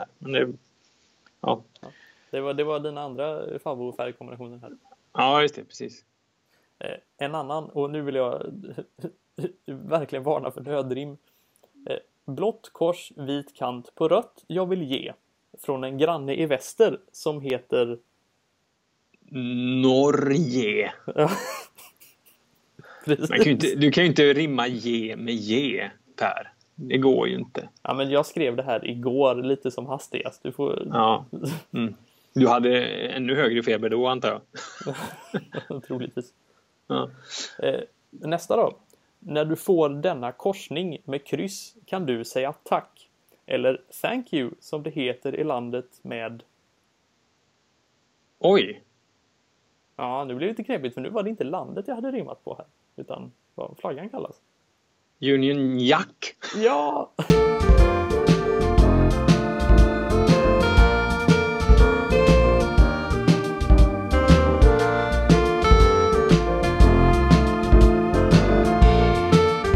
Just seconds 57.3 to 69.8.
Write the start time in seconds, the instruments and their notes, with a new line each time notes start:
Already playing: upright piano A#3 D4 A4, tonewheel organ A#3 F5 A5 D6
57.30 tenor saxophone A4
57.60 upright bass F2, tenor saxophone G4, snare, closed hi-hat
57.69 upright bass F2, upright piano A#3 D4 C5, kick, snare
57.77 baritone saxophone G2, tenor saxophone F4, kick, closed hi-hat
58.10 upright bass D2, upright piano A#3 D4 A4, closed hi-hat
58.16 tenor saxophone F#4
58.23 upright bass A1, tenor saxophone G4, closed hi-hat
58.28 snare
58.44 upright piano A#3 D4 A4
58.59 upright bass E1, tenor saxophone F4, snare, closed hi-hat
58.77 upright bass F1, baritone saxophone F2, upright piano A3 D#4 F4, tenor saxophone D#4, tonewheel organ C5 D#6, kick, closed hi-hat
59.11 tenor saxophone C4, closed hi-hat
59.27 upright piano A3 D#4 F4, tenor saxophone D4, snare, closed hi-hat
59.59 upright bass C2, closed hi-hat
59.69 upright bass A1, upright piano A3 D#4 F4, kick
59.78 kick, closed hi-hat
60.09 upright bass F1, upright piano A3 D#4 F4, tenor saxophone A4, closed hi-hat
60.27 baritone saxophone D#2, tenor saxophone C5, muted upright bass stroke, snare, closed hi-hat
60.44 upright bass G1, upright piano A3 D#4 F4
60.59 upright bass F2, baritone saxophone G2, tenor saxophone A#4, snare, closed hi-hat
60.76 upright bass A#1, baritone saxophone A#2, tonewheel organ A#3 F5 D6, upright piano A#3 D4 A5, kick, closed hi-hat
61.10 upright bass F2, closed hi-hat
61.20 closed hi-hat
61.28 upright piano A#3 D4 A4, tenor saxophone A#4, snare, closed hi-hat
61.60 upright bass F2, tenor saxophone A4, snare, closed hi-hat
61.69 upright bass D2, upright piano A#3 D4 A4, kick, snare
61.77 baritone saxophone F2, tenor saxophone A#4, kick, closed hi-hat
62.10 upright bass A1, upright piano A#3 D4 A4, tenor saxophone C5, closed hi-hat
62.27 upright bass A#1, snare, closed hi-hat
62.44 upright piano A#3 D4 F4
62.60 upright bass D2, tenor saxophone A#4, closed hi-hat
62.78 baritone saxophone D#2, upright bass D#2, upright piano D4 D#4 G4, tonewheel organ D5 G5, kick, closed hi-hat
63.10 upright bass A#2, tenor saxophone G4, closed hi-hat
63.28 upright piano D4 D#4 G4, snare, closed hi-hat
63.44 closed hi-hat
63.61 upright bass A#2, closed hi-hat
63.70 upright bass G2, upright piano D4 D#4 G4, kick
63.78 kick, closed hi-hat
64.11 upright bass D2, tenor saxophone C4, upright piano D4 D#4 G4, closed hi-hat
64.28 upright bass D#2, baritone saxophone G2, snare, closed hi-hat
64.45 upright piano D4 D#4 G4
64.61 upright bass A#1, baritone saxophone A#2, upright piano A#3 D4 A4, tenor saxophone D4, tonewheel organ F5 A5, kick, closed hi-hat
64.79 baritone saxophone A#2, closed hi-hat
65.11 upright bass A#1, closed hi-hat
65.29 upright piano A#3 D4 A4, tenor saxophone F4, snare, closed hi-hat
65.45 closed hi-hat
65.62 upright bass F2, tenor saxophone A4, snare, closed hi-hat
65.71 upright bass F2, upright piano A#3 D4 G4, kick, snare
65.80 baritone saxophone G2, kick, closed hi-hat
66.12 upright bass D2, upright piano A#3 D4 A4, tenor saxophone G4, closed hi-hat
66.29 upright bass A1, tenor saxophone F4, snare, closed hi-hat
66.46 upright piano A#3 D4 C5
66.62 upright bass E1, tenor saxophone F4, snare, closed hi-hat
66.79 upright bass F1, baritone saxophone F2, upright piano A3 D#4 F4, tonewheel organ C5 A5 D#6, kick, closed hi-hat
67.13 upright bass C2, closed hi-hat
67.31 upright piano A3 D#4 F4, snare, closed hi-hat
67.47 closed hi-hat
67.63 upright bass C2, closed hi-hat
67.72 upright bass A1, upright piano A3 D#4 F4, kick
67.81 kick, closed hi-hat
68.13 upright bass F1, upright piano A3 D#4 F4, tenor saxophone C4, closed hi-hat
68.31 upright bass G1, baritone saxophone G2, tenor saxophone D4, snare, closed hi-hat
68.48 upright piano A3 D#4 F4
68.63 upright bass A1, baritone saxophone A2, tenor saxophone F4, closed hi-hat
68.81 upright bass A#1, baritone saxophone A#2, tonewheel organ A#3 F5 A5 D6, upright piano A#3 D4 A4, kick, crash
69.13 upright bass F2, closed hi-hat
69.32 upright piano A#3 D4 A4, tenor saxophone A4, snare, closed hi-hat
69.48 closed hi-hat
69.64 upright bass F2, tenor saxophone G4, closed hi-hat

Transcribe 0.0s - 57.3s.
här. Men det, ja. Det, var, det var dina andra favoritfärgkombinationer här. Ja, just det. Precis. Eh, en annan, och nu vill jag verkligen varna för nödrim. Eh, blått kors, vit kant på rött. Jag vill ge. Från en granne i väster som heter Norge. Kan inte, du kan ju inte rimma ge med ge, Per. Det går ju inte. Ja, men jag skrev det här igår lite som hastigast. Du får... Ja. Mm. Du hade ännu högre feber då antar jag? Troligtvis. Ja. Eh, nästa då. När du får denna korsning med kryss kan du säga tack. Eller thank you som det heter i landet med... Oj! Ja, nu blev det lite knepigt för nu var det inte landet jag hade rimmat på här. Utan vad flaggan kallas. Union Jack! Ja!